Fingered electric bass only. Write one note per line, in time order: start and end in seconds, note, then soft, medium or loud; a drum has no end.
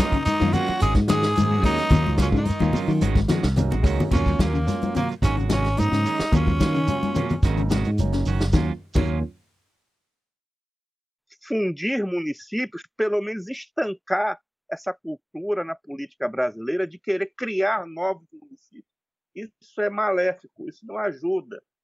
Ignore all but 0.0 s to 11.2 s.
0.42 0.54 F#2 medium
0.69 muted fingered electric bass stroke soft
0.83 0.97 G#1 loud
0.95 1.34 G#2 medium
1.38 1.64 G#2 medium
1.64 1.77 D#2 loud
1.91 2.05 D#2 loud
2.07 2.32 C#2 medium
2.32 2.45 G#2 medium
2.62 2.74 D#2 loud
2.75 muted fingered electric bass stroke soft
2.88 3.01 D#3 medium
3.02 3.28 G#1 medium
3.44 3.70 C2 loud
3.73 3.84 G#1 medium
3.84 3.98 C#2 loud
4.12 4.38 D#2 loud
4.39 4.65 D#2 medium
5.23 5.74 G#1 medium
5.79 5.91 G#2 loud
5.92 6.05 G#2 medium
6.21 muted fingered electric bass stroke soft
6.33 6.59 D#2 loud
6.60 6.86 D#3 medium
7.43 7.82 G#1 loud
7.87 7.99 G#2 medium
8.00 8.25 F#1 medium
8.26 8.52 F#1 medium
8.53 8.69 D#2 medium
8.96 9.22 D#2 medium